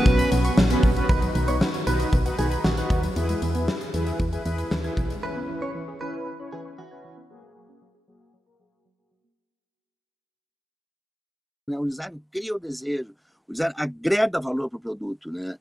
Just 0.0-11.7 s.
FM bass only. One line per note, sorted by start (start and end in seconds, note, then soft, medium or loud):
0.06 0.24 B1 loud
0.32 0.50 B1 loud
0.58 0.76 A#1 loud
0.83 1.01 A#1 medium
1.09 1.27 B1 loud
1.35 1.62 B1 loud
1.87 2.05 B1 loud
2.13 2.31 B1 loud
2.39 2.57 B1 loud
2.65 2.83 A#1 medium
2.90 3.08 D#2 medium
3.16 3.34 E2 loud
3.42 3.69 E2 loud
3.94 4.12 E2 medium
4.20 4.38 E2 medium
4.46 4.64 E2 loud
4.71 4.90 D#2 medium
4.97 5.15 B1 medium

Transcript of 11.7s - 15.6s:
Né? O design cria o desejo, o design agrega valor para o produto, né?